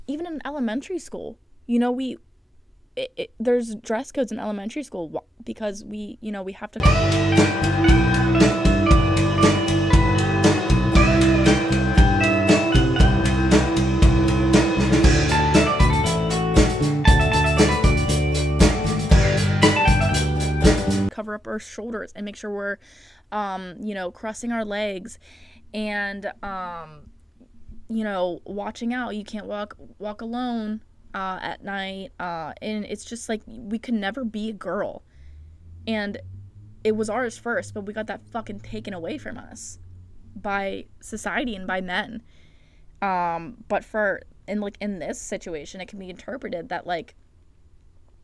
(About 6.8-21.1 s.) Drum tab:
CC |x---------------|----------------|x---------------|----------------|
RD |--x-x-x-x-x-x-x-|x-x-x-x-x-x-x-x-|--x-x-x-x-x-x-x-|x-x-x-x-x-x-x---|
HH |----------------|----------------|----------------|----------------|
SD |----o-------o---|----o-------o---|----o-------o---|----o-------o-oo|
BD |o-------o-----o-|o-------o-----o-|o-------o-----o-|o-------o-------|

CC |x---------------|----------------|x---------------|
RD |----------------|----------------|----------------|
HH |--x-x-xxx-x-xxx-|xxxxxxxxx-x-x-xx|--x-x-xxx-x-xxx-|
SD |----o-------o-o-|----o-------o-o-|----o-------o-o-|
BD |o-----o-----o---|o-----o-----o---|o-----o-----o---|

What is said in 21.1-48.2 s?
cover up our shoulders and make sure we're, um, you know, crossing our legs and, um, you know, watching out. You can't walk walk alone uh, at night, uh, and it's just like we could never be a girl, and it was ours first, but we got that fucking taken away from us by society and by men. Um, but for in like in this situation, it can be interpreted that like